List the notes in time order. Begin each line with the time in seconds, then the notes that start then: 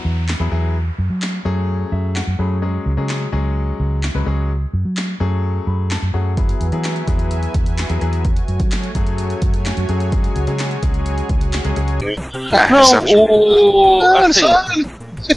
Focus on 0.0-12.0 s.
Already playing: F#3 B3 E4 F#4, downlifter
0.05 E2
0.28 snare, clap
0.40 E2 F#3 B3 E4 G#4
0.51 E2 F#3 B3 E4 G#4
0.98 F#2
1.10 F#3
1.22 snare, clap
1.45 F#2 F#3 A3 C#4 G#4
1.92 F#2 E5
2.16 F#5, snare, clap
2.27 F#2
2.39 F#2 F#3 A3 C#4 G#4 B5
2.62 F#3 G#3 C#4 G#4
2.86 C#2
2.97 C#3 F#3 G#3 C#4 G#4
3.09 snare, clap
3.32 C#2 F#3 G#3 C#4 G#4
3.79 C#2
4.03 snare, clap
4.14 C#2 F#3 G#3 C#4 B4
4.26 C#2 F#3 G#3 C#4 G#4
4.73 F#2
4.85 F#3
4.97 snare, clap
5.20 F#2 F#3 A3 C#4 G#4
5.67 F#2 B5
5.90 A5, snare, clap
6.02 F#2
6.14 F#2 F#3 A3 C#4 G#4 F#5
6.37 F#3 B3 E4 F#4 G#4 B4 E5 G#5, kick, closed hi-hat
6.49 closed hi-hat
6.61 E2, closed hi-hat
6.72 E3 F#3 B3 E4 G#4, closed hi-hat
6.84 snare, clap, closed hi-hat
6.96 closed hi-hat
7.07 E2 F#3 B3 E4 G#4, kick, closed hi-hat
7.19 closed hi-hat
7.31 closed hi-hat
7.43 closed hi-hat
7.54 E2, kick, closed hi-hat
7.66 closed hi-hat
7.78 snare, clap, closed hi-hat
7.90 E2 F#3 B3 E4 G#4, closed hi-hat
8.01 E2 F#3 B3 E4 G#4, closed hi-hat
8.13 closed hi-hat
8.25 A3 C#5 G#5, kick, closed hi-hat
8.37 closed hi-hat
8.48 F#2, closed hi-hat
8.60 F#3, kick, closed hi-hat
8.71 snare, clap, closed hi-hat
8.83 closed hi-hat
8.95 F#2 F#3 A3 C#4 G#4, kick, closed hi-hat
9.07 closed hi-hat
9.18 closed hi-hat
9.30 closed hi-hat
9.42 F#2, kick, closed hi-hat
9.54 closed hi-hat
9.65 snare, clap, closed hi-hat
9.77 F#2, closed hi-hat
9.89 F#2 F#3 A3 C#4 G#4, closed hi-hat
10.00 closed hi-hat
10.12 F#3 G#3 C#4 G#4, kick, closed hi-hat
10.24 closed hi-hat
10.36 C#2, closed hi-hat
10.47 C#3 F#3 G#3 C#4 G#4, closed hi-hat
10.59 snare, clap, closed hi-hat
10.71 closed hi-hat
10.82 C#2 F#3 G#3 C#4 G#4, kick, closed hi-hat
10.94 closed hi-hat
11.06 closed hi-hat
11.18 closed hi-hat
11.29 C#2, kick, closed hi-hat
11.41 closed hi-hat
11.53 snare, clap, closed hi-hat
11.64 C#2 F#3 G#3 C#4 G#4, closed hi-hat
11.76 C#2 F#3 G#3 C#4 G#4, closed hi-hat
11.88 closed hi-hat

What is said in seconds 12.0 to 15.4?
né? É, Não, o. Não, eles assim, só